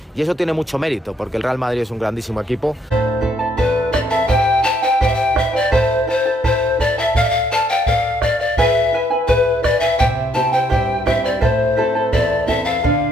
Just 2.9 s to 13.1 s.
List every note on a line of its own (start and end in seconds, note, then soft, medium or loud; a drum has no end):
2.90 3.56 A2 medium
2.90 3.20 E4 medium
2.90 3.21 A4 medium
2.90 3.22 C5 medium
2.90 3.27 C5 medium
2.90 3.20 E5 medium
2.90 3.21 A5 medium
3.21 3.79 C4 soft
3.21 3.39 E4 medium
3.21 3.79 E4 soft
3.21 3.39 A4 medium
3.21 3.80 A4 medium
3.21 3.40 E5 medium
3.21 3.38 A5 medium
3.21 bombo low medium
3.39 3.56 E4 soft
3.39 3.57 A4 soft
3.39 3.57 A5 medium
3.57 4.27 E2 medium
3.57 3.91 E4 medium
3.57 3.92 A4 medium
3.57 3.91 B4 medium
3.57 3.91 E5 medium
3.57 3.93 A5 medium
3.57 bombo low medium
3.92 4.22 C4 soft
3.92 4.11 E4 medium
3.92 4.22 E4 soft
3.92 4.11 A4 medium
3.92 4.23 A4 medium
3.92 3.98 D5 medium
3.92 4.11 E5 medium
3.92 4.10 A5 medium
3.92 bombo rim medium
3.92 bombo low medium
4.11 4.28 E4 soft
4.11 4.29 A4 soft
4.11 4.29 E5 medium
4.11 4.29 A5 medium
4.28 4.63 E4 medium
4.28 4.65 G4 medium
4.28 4.64 C5 medium
4.28 4.63 E5 medium
4.28 4.65 G5 loud
4.28 4.64 G5 medium
4.28 bombo low medium
4.64 4.83 E4 medium
4.64 4.83 C5 medium
4.64 4.83 E5 medium
4.64 4.81 G5 medium
4.64 4.84 A5 medium
4.82 5.00 E4 soft
4.82 5.00 C5 medium
4.82 5.00 G5 soft
4.82 5.01 G5 medium
5.01 5.34 E4 medium
5.01 5.37 G4 medium
5.01 5.35 C5 medium
5.01 5.34 E5 medium
5.01 5.35 G5 medium
5.01 5.09 G5 medium
5.01 bombo low medium
5.08 5.16 E5 medium
5.14 5.39 G5 medium
5.35 5.54 E4 medium
5.35 5.53 C5 medium
5.35 5.54 E5 soft
5.35 5.57 E5 medium
5.35 5.52 G5 medium
5.35 bombo rim medium
5.35 bombo low medium
5.53 5.70 E4 soft
5.53 5.70 C5 soft
5.53 5.72 D5 medium
5.53 5.72 G5 soft
5.72 6.07 E4 medium
5.72 6.07 A4 medium
5.72 6.08 C5 medium
5.72 6.06 C5 medium
5.72 6.06 E5 medium
5.72 6.07 A5 medium
5.72 bombo low medium
6.07 6.26 E4 medium
6.07 6.25 A4 medium
6.07 6.42 C5 medium
6.07 6.25 E5 medium
6.07 6.24 A5 medium
6.26 6.43 E4 soft
6.26 6.43 A4 soft
6.26 6.44 A5 soft
6.44 6.79 E4 medium
6.44 6.79 A4 medium
6.44 6.79 C5 medium
6.44 6.82 C5 medium
6.44 6.78 E5 medium
6.44 6.79 A5 medium
6.44 bombo low medium
6.80 6.97 E4 medium
6.80 6.98 A4 medium
6.80 7.00 D5 medium
6.80 6.97 E5 soft
6.80 6.97 A5 medium
6.80 bombo low medium
6.98 7.15 E4 soft
6.98 7.15 A4 soft
6.98 7.17 E5 medium
6.98 7.15 A5 medium
7.15 7.51 A4 medium
7.15 7.51 D5 medium
7.15 7.26 F5 medium
7.15 7.51 F5 medium
7.15 bombo low medium
7.24 7.31 E5 medium
7.30 7.51 F5 loud
7.51 7.69 A4 medium
7.51 7.69 D5 medium
7.51 7.69 F5 medium
7.51 7.67 A5 loud
7.69 7.87 D5 soft
7.69 7.87 F5 medium
7.69 7.88 G5 medium
7.86 8.22 A4 medium
7.86 8.23 D5 medium
7.86 8.24 F5 medium
7.86 8.23 F5 medium
7.86 bombo low medium
8.22 8.40 A4 medium
8.22 8.40 D5 medium
8.22 8.38 F5 medium
8.22 bombo rim medium
8.22 bombo low medium
8.39 8.59 D5 medium
8.39 8.58 D5 soft
8.39 8.57 F5 medium
8.57 8.93 E4 medium
8.57 8.93 G#4 medium
8.57 8.93 B4 medium
8.57 9.02 E5 medium
8.57 8.92 E5 medium
8.57 8.94 G#5 medium
8.57 bombo low medium
8.93 9.10 E4 medium
8.93 9.10 B4 medium
8.93 9.11 E5 medium
8.93 9.09 G#5 medium
9.10 9.27 E4 soft
9.10 9.28 B4 soft
9.10 9.28 G#5 medium
9.28 9.62 E4 medium
9.28 9.64 G#4 medium
9.28 9.61 B4 medium
9.28 9.62 B4 medium
9.28 9.62 E5 medium
9.28 9.63 G#5 medium
9.28 bombo low medium
9.63 9.81 E4 medium
9.63 9.81 B4 medium
9.63 9.79 D5 medium
9.63 9.81 E5 soft
9.63 9.80 G#5 medium
9.63 bombo rim medium
9.63 bombo low medium
9.80 9.98 E4 soft
9.80 9.99 B4 soft
9.80 9.97 E5 medium
9.80 9.99 G#5 soft
9.99 10.69 C3 medium
9.99 10.34 E4 medium
9.99 10.35 G4 medium
9.99 10.34 C5 medium
9.99 10.33 E5 medium
9.99 10.07 G5 medium
9.99 10.34 G5 medium
9.99 bombo low medium
10.34 10.93 C4 soft
10.34 10.53 E4 medium
10.34 10.93 E4 soft
10.34 10.93 G4 soft
10.34 10.52 C5 medium
10.34 10.53 E5 medium
10.34 10.51 G5 medium
10.34 10.54 A5 medium
10.52 10.69 E4 soft
10.52 10.69 C5 medium
10.52 10.69 G5 medium
10.52 10.70 G5 medium
10.70 11.40 G2 medium
10.70 11.05 E4 medium
10.70 11.06 G4 medium
10.70 11.05 C5 medium
10.70 11.04 E5 medium
10.70 11.05 G5 medium
10.70 11.04 G5 medium
10.70 bombo low medium
11.05 11.35 C4 medium
11.05 11.24 E4 medium
11.05 11.35 E4 soft
11.05 11.35 G4 soft
11.05 11.24 C5 medium
11.05 11.24 E5 soft
11.05 11.26 E5 medium
11.05 11.23 G5 medium
11.05 bombo rim medium
11.05 bombo low medium
11.24 11.40 E4 soft
11.24 11.40 C5 soft
11.24 11.41 D5 medium
11.24 11.42 G5 soft
11.41 12.11 A2 medium
11.41 11.76 E4 medium
11.41 11.76 A4 medium
11.41 11.77 C5 medium
11.41 12.09 C5 medium
11.41 11.76 E5 medium
11.41 11.77 A5 medium
11.41 bombo low medium
11.77 12.35 C4 soft
11.77 11.95 E4 medium
11.77 12.35 E4 soft
11.77 11.95 A4 medium
11.77 12.35 A4 medium
11.77 11.95 E5 medium
11.77 11.94 A5 medium
11.95 12.12 E4 soft
11.95 12.13 A4 soft
11.95 12.12 A5 soft
12.12 12.82 E2 medium
12.12 12.47 E4 medium
12.12 12.48 A4 medium
12.12 12.48 C5 medium
12.12 12.49 D5 medium
12.12 12.46 E5 medium
12.12 12.48 A5 medium
12.12 bombo low medium
12.47 12.76 C4 soft
12.47 12.76 E4 soft
12.47 12.66 E4 medium
12.47 12.77 A4 medium
12.47 12.65 A4 medium
12.47 12.64 E5 medium
12.47 12.66 E5 medium
12.47 12.65 A5 medium
12.47 bombo low soft
12.65 12.83 E4 soft
12.65 12.82 A4 soft
12.65 13.11 F5 medium
12.65 12.84 A5 medium
12.83 13.11 D3 medium
12.83 13.11 A4 medium
12.83 13.11 D5 medium
12.83 13.11 F5 medium
12.83 bombo low medium